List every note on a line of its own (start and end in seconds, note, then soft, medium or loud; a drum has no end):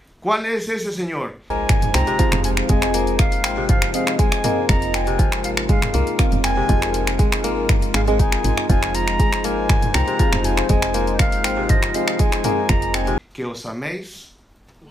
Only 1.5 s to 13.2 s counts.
1.50 1.87 G#1 loud
1.50 2.12 F3 loud
1.50 2.68 G#3 loud
1.50 13.18 G#3 medium
1.50 2.94 A#3 loud
1.50 1.74 C4 medium
1.50 2.16 C4 medium
1.50 13.18 D#4 medium
1.50 2.16 F4 medium
1.50 13.18 F4 medium
1.50 2.16 G#4 medium
1.50 4.68 C5 medium
1.50 2.16 D#5 medium
1.50 1.96 G#5 loud
1.50 sub drop medium
1.69 finger snap medium
1.69 kick loud
1.69 closed hi-hat medium
1.69 mid tom medium
1.82 closed hi-hat soft
1.82 mid tom medium
1.94 2.02 C2 medium
1.94 3.44 C4 medium
1.94 2.44 A#5 loud
1.94 finger snap medium
1.94 open hi-hat medium
2.07 3.56 C3 medium
2.07 closed hi-hat soft
2.19 3.62 F3 loud
2.19 2.66 C4 loud
2.19 2.66 F4 loud
2.19 2.66 G#4 medium
2.19 2.66 F5 loud
2.19 kick loud
2.19 closed hi-hat medium
2.32 2.62 F1 medium
2.32 finger snap medium
2.32 closed hi-hat soft
2.32 mid tom medium
2.44 2.50 G#5 loud
2.44 open hi-hat medium
2.57 finger snap medium
2.69 3.46 F1 loud
2.69 4.18 G#3 loud
2.69 3.91 C4 loud
2.69 3.91 F4 medium
2.69 3.91 G#4 medium
2.69 3.91 D#5 loud
2.69 3.16 G#5 loud
2.69 kick loud
2.69 closed hi-hat medium
2.82 finger snap medium
2.82 closed hi-hat soft
2.94 4.44 A#3 loud
2.94 open hi-hat loud
3.07 closed hi-hat soft
3.19 3.66 F5 medium
3.19 finger snap medium
3.19 kick loud
3.19 closed hi-hat medium
3.32 open hi-hat medium
3.44 3.87 G#1 loud
3.44 4.94 C4 medium
3.44 finger snap loud
3.44 open hi-hat medium
3.57 5.06 C3 medium
3.69 5.12 F3 loud
3.69 3.92 F5 loud
3.69 kick loud
3.69 closed hi-hat medium
3.69 mid tom medium
3.82 finger snap loud
3.82 closed hi-hat soft
3.94 4.41 C4 medium
3.94 4.41 F4 medium
3.94 4.41 G#4 medium
3.94 4.41 D#5 loud
3.94 4.18 F5 medium
3.94 open hi-hat medium
4.07 finger snap medium
4.07 closed hi-hat soft
4.19 5.68 G#3 loud
4.19 4.66 G#5 loud
4.19 kick loud
4.19 closed hi-hat medium
4.32 finger snap medium
4.32 closed hi-hat soft
4.44 5.93 A#3 loud
4.44 4.60 C4 loud
4.44 4.60 F4 medium
4.44 4.60 G#4 medium
4.44 4.60 D#5 loud
4.44 mid tom medium
4.44 open hi-hat medium
4.69 5.46 F1 loud
4.69 6.16 C4 medium
4.69 6.16 F4 medium
4.69 6.16 G#4 medium
4.69 8.68 A#4 medium
4.69 6.16 D#5 loud
4.69 4.96 A#5 loud
4.69 finger snap medium
4.69 kick loud
4.69 closed hi-hat medium
4.82 closed hi-hat soft
4.94 6.43 C4 medium
4.94 5.44 G#5 loud
4.94 finger snap loud
4.94 open hi-hat medium
5.07 6.56 C3 medium
5.07 closed hi-hat soft
5.19 6.62 F3 loud
5.19 kick loud
5.19 closed hi-hat medium
5.32 finger snap loud
5.32 closed hi-hat soft
5.44 5.87 G#1 loud
5.44 5.50 F5 medium
5.44 open hi-hat medium
5.57 finger snap medium
5.69 7.18 G#3 loud
5.69 6.14 F5 medium
5.69 kick loud
5.69 closed hi-hat medium
5.69 mid tom medium
5.82 finger snap loud
5.82 closed hi-hat soft
5.82 mid tom medium
5.94 6.02 C2 medium
5.94 7.43 A#3 loud
5.94 open hi-hat medium
6.07 closed hi-hat soft
6.19 6.66 C4 loud
6.19 6.66 F4 loud
6.19 6.66 G#4 loud
6.19 6.66 F5 loud
6.19 finger snap medium
6.19 kick loud
6.19 closed hi-hat medium
6.32 6.62 F1 medium
6.32 closed hi-hat soft
6.32 mid tom medium
6.44 8.24 C4 medium
6.44 7.40 G#5 loud
6.44 finger snap medium
6.44 open hi-hat medium
6.57 8.91 C3 medium
6.69 7.45 F1 loud
6.69 8.68 F3 loud
6.69 7.91 C4 loud
6.69 7.91 F4 medium
6.69 7.91 G#4 medium
6.69 7.91 D#5 loud
6.69 kick loud
6.69 closed hi-hat medium
6.82 finger snap medium
6.82 closed hi-hat soft
6.94 open hi-hat medium
7.07 finger snap medium
7.07 closed hi-hat soft
7.19 7.93 G#3 loud
7.19 kick loud
7.19 closed hi-hat medium
7.32 finger snap loud
7.32 open hi-hat medium
7.44 7.87 G#1 loud
7.44 9.37 A#3 loud
7.44 open hi-hat medium
7.69 finger snap medium
7.69 kick loud
7.69 closed hi-hat medium
7.69 mid tom medium
7.82 closed hi-hat soft
7.94 8.37 G#1 medium
7.94 8.07 G#3 medium
7.94 8.01 F5 medium
7.94 finger snap loud
7.94 open hi-hat medium
8.07 9.18 G#3 loud
8.07 8.66 C4 medium
8.07 8.66 F4 medium
8.07 8.66 G#4 medium
8.07 8.66 D#5 medium
8.07 closed hi-hat soft
8.19 9.82 D#4 loud
8.19 8.66 G#5 loud
8.19 kick loud
8.19 closed hi-hat medium
8.32 finger snap medium
8.32 closed hi-hat soft
8.44 8.52 G#1 medium
8.44 mid tom medium
8.44 open hi-hat medium
8.58 finger snap medium
8.69 9.46 F1 loud
8.69 10.12 F3 loud
8.69 10.16 C4 medium
8.69 10.16 F4 medium
8.69 10.16 G#4 medium
8.69 12.68 C5 medium
8.69 10.16 D#5 loud
8.69 8.96 G#5 loud
8.69 kick loud
8.69 closed hi-hat medium
8.83 finger snap medium
8.83 closed hi-hat soft
8.95 9.47 A#5 loud
8.95 open hi-hat medium
9.08 finger snap medium
9.08 closed hi-hat soft
9.19 10.68 G#3 loud
9.19 kick loud
9.19 closed hi-hat medium
9.33 finger snap loud
9.33 closed hi-hat soft
9.44 9.87 G#1 medium
9.44 10.94 A#3 loud
9.44 9.96 G#5 loud
9.44 open hi-hat medium
9.69 finger snap medium
9.69 kick loud
9.69 closed hi-hat medium
9.69 mid tom medium
9.82 closed hi-hat soft
9.82 mid tom loud
9.94 10.03 C2 medium
9.94 11.44 C4 medium
9.94 10.46 A#5 loud
9.94 finger snap medium
9.94 open hi-hat medium
10.08 11.56 C3 medium
10.08 closed hi-hat soft
10.19 11.62 F3 loud
10.19 10.67 C4 loud
10.19 10.67 F4 medium
10.19 10.67 G#4 medium
10.19 10.67 F5 loud
10.19 kick loud
10.19 closed hi-hat medium
10.33 10.62 F1 medium
10.33 finger snap medium
10.33 closed hi-hat soft
10.33 mid tom medium
10.44 10.70 G#5 loud
10.44 open hi-hat medium
10.57 finger snap medium
10.69 11.46 F1 loud
10.69 12.18 G#3 loud
10.69 11.92 C4 loud
10.69 11.92 F4 medium
10.69 11.92 G#4 medium
10.69 11.92 D#5 loud
10.69 11.16 G#5 loud
10.69 kick loud
10.69 closed hi-hat medium
10.82 finger snap medium
10.82 closed hi-hat soft
10.94 12.44 A#3 loud
10.94 open hi-hat medium
11.07 closed hi-hat soft
11.19 11.71 F5 loud
11.19 finger snap medium
11.19 kick loud
11.19 closed hi-hat medium
11.32 open hi-hat medium
11.44 11.87 G#1 loud
11.44 12.94 C4 medium
11.44 finger snap medium
11.44 open hi-hat medium
11.57 13.06 C3 medium
11.69 13.12 F3 loud
11.69 11.97 D#5 loud
11.69 kick loud
11.69 closed hi-hat medium
11.69 mid tom loud
11.83 finger snap medium
11.83 closed hi-hat soft
11.94 12.42 C4 medium
11.94 12.41 F4 medium
11.94 12.42 G#4 medium
11.94 12.41 D#5 loud
11.94 12.21 F5 medium
11.94 open hi-hat medium
12.08 finger snap medium
12.08 closed hi-hat soft
12.19 13.18 G#3 loud
12.19 12.71 G#5 loud
12.19 kick loud
12.19 closed hi-hat medium
12.32 finger snap medium
12.32 closed hi-hat soft
12.44 13.18 A#3 loud
12.44 12.60 C4 loud
12.44 12.60 F4 medium
12.44 12.60 G#4 medium
12.44 12.60 D#5 loud
12.44 mid tom medium
12.44 open hi-hat medium
12.69 13.18 F1 loud
12.69 13.18 C4 medium
12.69 13.18 F4 medium
12.69 13.18 G#4 medium
12.69 13.18 D#5 medium
12.69 13.18 D#5 loud
12.69 12.96 A#5 loud
12.69 finger snap medium
12.69 kick loud
12.69 closed hi-hat medium
12.82 closed hi-hat soft
12.94 13.18 C4 medium
12.94 13.18 G#5 loud
12.94 finger snap medium
12.94 open hi-hat medium
13.07 13.18 C3 medium
13.07 closed hi-hat soft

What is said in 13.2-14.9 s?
Que os améis